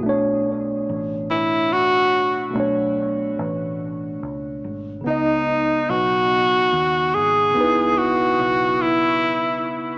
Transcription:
<<
  \new Staff \with { instrumentName = "Tenor saxophone" } { \time 6/8 \key b \dorian \tempo 4. = 48 r4. e'8 fis'4 | r2. | dis'4 fis'4. gis'8~ | gis'8 fis'4 e'4 r8 | }
  \new Staff \with { instrumentName = "Tine electric piano" } { \time 6/8 \key b \dorian <b, a d' cis''>2. | <b, a d' cis''>2. | <cis b dis' dis''>2. | <cis b dis' e' b'>2. | }
  \new Staff \with { instrumentName = "Fingered electric bass" } { \clef bass \time 6/8 \key b \dorian b,,4 a,,2 | b,,4 a,,4 cis,8 gis,,8 | cis,4 b,,4 dis,8 gis,,8 | cis,4 b,,2 | }
>>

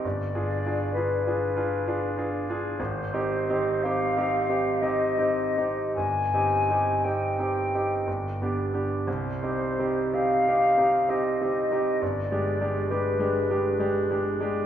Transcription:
<<
  \new Staff \with { instrumentName = "Flute" } { \time 3/4 \key c \minor \tempo 4 = 64 d''4 b'4. r8 | c''4 f''4 ees''4 | aes''4 g''4. r8 | c''4 f''4 ees''4 |
d''4 b'4. r8 | }
  \new Staff \with { instrumentName = "Grand piano" } { \time 3/4 \key c \minor \tuplet 3/2 { g,,8 <d' f' aes'>8 <d' f' aes'>8 <d' f' aes'>8 <d' f' aes'>8 <d' f' aes'>8 <d' f' aes'>8 <d' f' aes'>8 <d' f' aes'>8 } | \tuplet 3/2 { aes,,8 <c' ees' g'>8 <c' ees' g'>8 <c' ees' g'>8 <c' ees' g'>8 <c' ees' g'>8 <c' ees' g'>8 <c' ees' g'>8 <c' ees' g'>8 } | \tuplet 3/2 { g,,8 <c' ees' g'>8 <c' ees' g'>8 <c' ees' g'>8 <c' ees' g'>8 <c' ees' g'>8 g,,8 <b d' g'>8 <b d' g'>8 } | \tuplet 3/2 { c,8 <c' ees' g'>8 <c' ees' g'>8 <c' ees' g'>8 <c' ees' g'>8 <c' ees' g'>8 <c' ees' g'>8 <c' ees' g'>8 <c' ees' g'>8 } |
\tuplet 3/2 { g,,8 <aes d' g'>8 <aes d' g'>8 <aes d' g'>8 <aes d' g'>8 <aes d' g'>8 <aes d' g'>8 <aes d' g'>8 <aes d' g'>8 } | }
>>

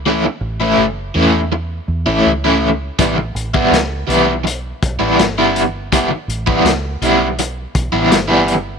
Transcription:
<<
  \new Staff \with { instrumentName = "Overdriven electric guitar" } { \time 4/4 \key e \dorian \tempo 4 = 82 <e a cis' e'>16 r8 <e a cis' e'>16 r8 <e a cis' e'>16 r4 <e a cis' e'>16 r16 <e a cis' e'>16 r8 | <e g b e'>16 r8 <e g b e'>16 r8 <e g b e'>16 r4 <e g b e'>16 r16 <e g b e'>16 r8 | <e g b e'>16 r8 <e g b e'>16 r8 <e g b e'>16 r4 <e g b e'>16 r16 <e g b e'>16 r8 | }
  \new Staff \with { instrumentName = "Fingered electric bass" } { \clef bass \time 4/4 \key e \dorian cis,8 a,,8 fis,,8 e,4 e,16 a,,16 cis,4 | a,,8 a,,8 cis,8 b,,4 b,,16 a,,16 g,,4~ | g,,8 a,,8 cis,8 b,,4 b,,16 a,,16 g,,4 | }
  \new DrumStaff \with { instrumentName = "Drums" } \drummode { \time 4/4 r4 r4 r4 r4 | <hh bd>8 hh16 bd16 <hh sn>8 hh8 hh8 <hh bd>8 <hh sn>8 hh8 | <hh bd>8 hh16 bd16 <hh sn>8 hh8 hh8 <hh bd>8 <hh sn>8 hh8 | }
>>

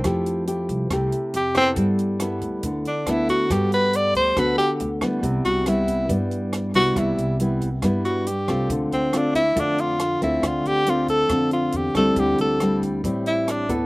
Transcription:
<<
  \new Staff \with { instrumentName = "Tenor saxophone" } { \time 4/4 \key c \lydian \tempo 4 = 138 r2. g'8 c'8 | r2 r8 d'8 e'8 fis'8 | g'8 b'8 d''8 c''8 b'8 g'8 r4 | r8 fis'8 e'4 r4. fis'8 |
e'4 r4. fis'8 g'4 | r8 c'8 d'8 e'8 d'8 f'4 e'8 | f'8 g'8 f'8 a'4 f'8 g'8 a'8 | g'8 a'4 r4 e'8 d'8 r8 | }
  \new Staff \with { instrumentName = "Nylon-string guitar" } { \time 4/4 \key c \lydian << { <a e' g'>4 <a e' g'>4 <a e' g'>4 r8 <b e' a'>8~ | <b e' a'>4 <b e' a'>2 <b e' a'>4 | <b fis' a'>2 <b fis' a'>4. <g b e'>8~ | <g b e'>4 <g b e'>4 <g b e'>4. <g b e'>8~ |
<g b e'>4 <g b e'>8 r8 <g b e'>4 r8 <a c' f'>8~ | <a c' f'>4 <a c' f'>8 r8 <a c' f'>4 r8 <a c' f'>8~ | <a c' f'>4 <a c' f'>4 <a c' f'>4. <g c' e'>8~ | <g c' e'>4 <g c' e'>4 <g c' e'>4. <b e' a'>8 | } \\ { f2 c2 | g2 d2 | g2 d2 | c2 g,2 |
c2 g,2 | d2 d2 | d2 d2 | d2 a,2 | } >> }
  \new Staff \with { instrumentName = "Upright bass" } { \clef bass \time 4/4 \key c \lydian f,4. c,8 c,8 r8 f,4 | g,4. d,8 d,8 r8 d,4 | g,4. d,8 d,8 r8 d,4 | c,8 c,4. g,4. c,8 |
c,8 c,4. g,4. c,8 | d,8 d,4. f,4. d,8 | d,8 d,4. f,4 e,8 d,8 | d,8 d,4. a,,4. d,8 | }
  \new DrumStaff \with { instrumentName = "Drums" } \drummode { \time 4/4 <hh bd ss>8 hh8 hh8 <hh bd>8 <hh bd ss>8 hh8 hh8 <hh bd ss>8 | <hh bd>8 hh8 <hh ss>8 <hh bd>8 <hh bd>8 hh8 <hh ss>8 <hh bd>8 | <hh bd ss>8 hh8 hh8 <hh bd>8 <hh bd ss>8 hh8 hh8 <hh bd ss>8 | <hh bd>8 hh8 <hh ss>8 <hh bd>8 <hh bd>8 hh8 <hh ss>8 <hh bd>8 |
<hh bd ss>8 hh8 hh8 <hh bd>8 <hh bd ss>8 hh8 hh8 <hh bd ss>8 | <hh bd>8 hh8 <hh ss>8 <hh bd>8 <hh bd>8 hh8 <hh ss>8 <hh bd>8 | <hh bd ss>8 hh8 hh8 <hh bd>8 <hh bd ss>8 hh8 hh8 <hh bd ss>8 | <hh bd>8 hh8 <hh ss>8 <hh bd>8 <hh bd>8 hh8 <hh ss>8 <hh bd>8 | }
>>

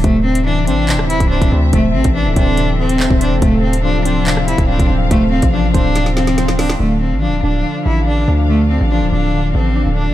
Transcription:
<<
  \new Staff \with { instrumentName = "String section" } { \time 4/4 \key d \minor \tempo 4 = 142 << { e''1~ | e''1 | f''1~ | f''1 |
f''1~ | f''1 | } \\ { <c' a'>1~ | <c' a'>1~ | <c' a'>1~ | <c' a'>1 |
<d' a'>1~ | <d' a'>1 | } >> }
  \new Staff \with { instrumentName = "Cello" } { \time 4/4 \key d \minor a8 c'8 d'8 d'4 e'8 d'8 r8 | a8 c'8 d'8 d'4 c'4 d'8 | a8 c'8 d'8 d'4 e'8 d'8 r8 | a8 c'8 d'8 d'4 c'4 d'8 |
a8 c'8 d'8 d'4 e'8 d'8 r8 | a8 c'8 d'8 d'4 c'4 d'8 | }
  \new Staff \with { instrumentName = "Synth keys" } { \clef bass \time 4/4 \key d \minor c8 c8 e8 c'8 c8 c8 c'8 c'8 | c8 c8 e8 c'8 c8 c8 c'8 c'8 | c8 c8 f8 c'8 c8 c8 c'8 c'8 | c8 c8 f8 c'8 c8 c8 c'8 c'8 |
d8 d8 f8 d'8 d8 d8 d'8 d'8 | d8 d8 f8 d'8 d8 d8 d'8 d'8 | }
  \new Staff \with { instrumentName = "808-style bass" } { \clef bass \time 4/4 \key d \minor d,,4. a,,8~ a,,32 d,,8~ d,,32 c,,8 d,,16 d,8 | d,,8 a,,16 a,,8 c,,16 d,,4.~ d,,16 d,,8 f,,16 | d,,2~ d,,8. d,,8 d,,16 d,,8 | d,,8. a,,8. d,,2~ d,,8 |
d,,8. a,,16. d,,16. d,,8 r8 a,,4 d,8~ | d,8. a,,8 c,,16 d,,4 a,,8. d,,8 f,,16 | }
  \new DrumStaff \with { instrumentName = "Drums" } \drummode { \time 4/4 <hh bd>8. hh16 r8 hh8 <hc hh>16 ss16 hh16 <hh bd>16 r16 <hh bd>8. | <hh bd>8. <hh bd>16 r8 <hh bd>8 hh8. hh16 hc16 bd16 hh8 | <hh bd>8. hh16 r8 hh8 <hc hh>16 ss16 hh16 <hh bd>16 r16 <hh bd>8. | <hh bd>8. <hh bd>16 r8 <hh bd>8 <hh sn>16 sn16 sn16 <hh sn>16 <hh sn>16 sn16 <hho sn>16 sn16 |
r4 r4 r4 r4 | r4 r4 r4 r4 | }
>>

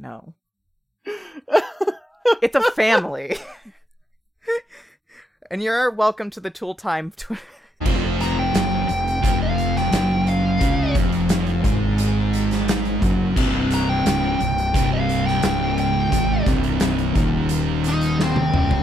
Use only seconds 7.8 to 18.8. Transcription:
<<
  \new Staff \with { instrumentName = "Lead electric guitar" } { \time 4/4 \key c \minor \tempo 4 = 87 r8 ais''16 g''4. eis''8 g''8. eis''8~ | eis''8 r2. r8 | r8 bes''16 g''4. f''8 g''8. g''8~ | g''8 r2 ees'8 c'4 | }
  \new Staff \with { instrumentName = "Distorted electric guitar" } { \clef bass \time 4/4 \key c \minor <eis, eis>4 <fis, fis>8 eis,8 <eis, eis>4 <fis, fis>4 | <cis cis'>8 <eis, eis>4 <gis, gis>2 <fis, fis>8 | <c, c>4 <des, des>8 c,8 <c, c>4 <des, des>4 | <aes, aes>8 <c, c>4 <ees, ees>2 <des, des>8 | }
  \new Staff \with { instrumentName = "Distorted electric guitar" } { \clef bass \time 4/4 \key c \minor <eis, eis>4 <fis, fis>8 eis,8 <eis, eis>4 <fis, fis>4 | <cis cis'>8 <eis, eis>4 <gis, gis>2 <fis, fis>8 | <c, c>4 <des, des>8 c,8 <c, c>4 <des, des>4 | <aes, aes>8 <c, c>4 <ees, ees>2 <des, des>8 | }
  \new Staff \with { instrumentName = "Fingered electric bass" } { \clef bass \time 4/4 \key c \minor eis,,4 fis,,8 eis,,8 eis,,4 fis,,4 | cis,8 eis,,4 gis,,2 fis,,8 | c,,4 des,,8 c,,8 c,,4 des,,4 | aes,,8 c,,4 ees,,2 des,,8 | }
  \new DrumStaff \with { instrumentName = "Drums" } \drummode { \time 4/4 <cymc bd>8 <hh sn>8 <hh sn>8 hh16 hh16 <hh bd>8 hh16 sn16 <hh sn>8 hh8 | <hh bd>8 <hh bd>16 hh16 <hh sn>16 hh16 <hh bd>8 hh8 hh16 <hh sn>16 <hh sn>16 hh16 <hh bd>8 | <cymc bd>8 <hh sn>8 <hh sn>8 hh16 hh16 <hh bd>8 hh16 sn16 <hh sn>8 hh8 | <hh bd>8 <hh bd sn>16 hh16 <hh sn>16 hh16 <hh bd>8 hh8 hh16 hh16 sn16 tommh16 toml16 tomfh16 | }
>>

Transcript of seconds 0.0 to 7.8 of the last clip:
know. it's a family, and you're welcome to the Tool Time tw-